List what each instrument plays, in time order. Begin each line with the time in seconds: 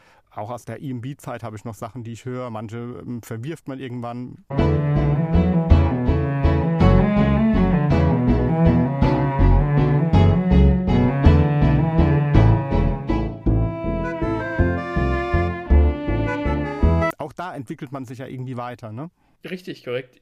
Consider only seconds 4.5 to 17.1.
Already playing: cello C#3
4.57 grand piano E2 E3 A3 B3 A4, upright bass E2, cello D3, string section A3 B3 E4
4.95 upright bass B1, grand piano B1 B2 E3 A3 B3 A4, string section A3 B3 E4
5.16 cello E3
5.32 upright bass E2, grand piano E2 E3 A3 B3 A4, cello F#3, string section A3 B3 E4
5.53 cello E3
5.70 grand piano E2 E3 A3 C#4 A4, upright bass E2, cello C#3, string section A3 C#4 E4
5.90 cello B2
6.06 upright bass E2, grand piano E2 E3 A3 C#4 A4, cello C#3, string section A3 C#4 E4
6.43 upright bass E2, grand piano E2 E3 A3 C#4 A4, string section A3 C#4 E4
6.63 cello E3
6.79 upright bass F#1, grand piano F#2 F#3 A3 C#4 A4, cello F#3, string section A3 C#4 F#4
7.01 cello G#3
7.17 upright bass C#2, grand piano C#2 C#3 F#3 A3 C#4 A4, string section A3 C#4 F#4
7.37 cello A3
7.53 upright bass F#1, grand piano F#2 F#3 A3 C#4 A4, cello F#3, string section A3 C#4 F#4
7.73 cello D3
7.90 upright bass E2, grand piano E2 E3 G#3 B3 G#4, cello C#3, string section G#3 B3 E4
8.11 cello B2
8.27 grand piano B1 B2 E3 G#3 B3 G#4, upright bass B1, string section G#3 B3 E4
8.48 cello E3
8.65 grand piano E2 E3 G#3 B3 G#4, upright bass E2, cello B2, string section G#3 B3 E4
8.85 cello C#3
9.02 upright bass B1, grand piano B1 B2 D3 B3 C#4 F#4, string section B3 C#4 D4
9.39 upright bass F#1, grand piano F#1 F#2 D3 B3 C#4 F#4, string section B3 C#4 D4
9.60 cello D3
9.77 grand piano B1 B2 D3 B3 C#4 F#4, upright bass B1, string section B3 C#4 D4
9.98 cello E3
10.13 upright bass F#1, grand piano F#2 F#3 A3 C#4 G#4, string section A3 F#4 G#4
10.33 cello F#3
10.50 grand piano C#2 C#3 F#3 A3 C#4 G#4, upright bass C#2, string section A3 F#4 G#4
10.87 upright bass F#1, grand piano F#2 F#3 A3 C#4 G#4, cello B2, string section A3 F#4 G#4
11.09 cello C#3
11.23 grand piano E2 D3 E3 A3 B3 E4, upright bass E2, cello D3, string section A3 D4 E4
11.61 upright bass B1, grand piano B1 B2 D3 A3 B3 E4, string section A3 D4 E4
11.80 cello E3
11.97 upright bass E2, grand piano E2 D3 E3 G#3 B3 E4, cello D3, string section G#3 D4 E4
12.33 upright bass A1, grand piano A1 A2 C#3 E3 A3 E4, cello C#3, string section A3 C#4 E4
12.71 grand piano E1 E2 C#3 E3 A3 E4, upright bass E1, string section A3 C#4 E4
13.08 upright bass A1, grand piano A1 A2 C#3 E3 A3 E4, string section A3 C#4 E4
13.45 upright bass A1, grand piano A1 A2 C3 E3 A3 E4, cello E4
13.84 upright bass E1, grand piano E1 E2 C3 E3 A3 E4
14.03 bandoneon B4
14.21 grand piano A1 A2 C3 E3 A3 E4, upright bass A1, bandoneon A4
14.39 bandoneon C5
14.58 grand piano F2 C3 F3 A3 F4, upright bass F2, cello F4
14.77 bandoneon D5
14.96 upright bass C2, grand piano C2 C3 F3 A3 F4
15.33 upright bass F2, grand piano F2 C3 F3 A3 F4
15.70 upright bass D2, grand piano D2 D3 A3 C4 F4, cello D4
16.07 upright bass A1, grand piano A1 A2 D3 A3 C4 F4
16.27 bandoneon B4
16.45 upright bass D2, grand piano D2 D3 A3 C4 F4, bandoneon A4
16.64 bandoneon G#4
16.82 grand piano E2 E3 G#3 B3 G#4, upright bass E2, cello E4
17.01 bandoneon E5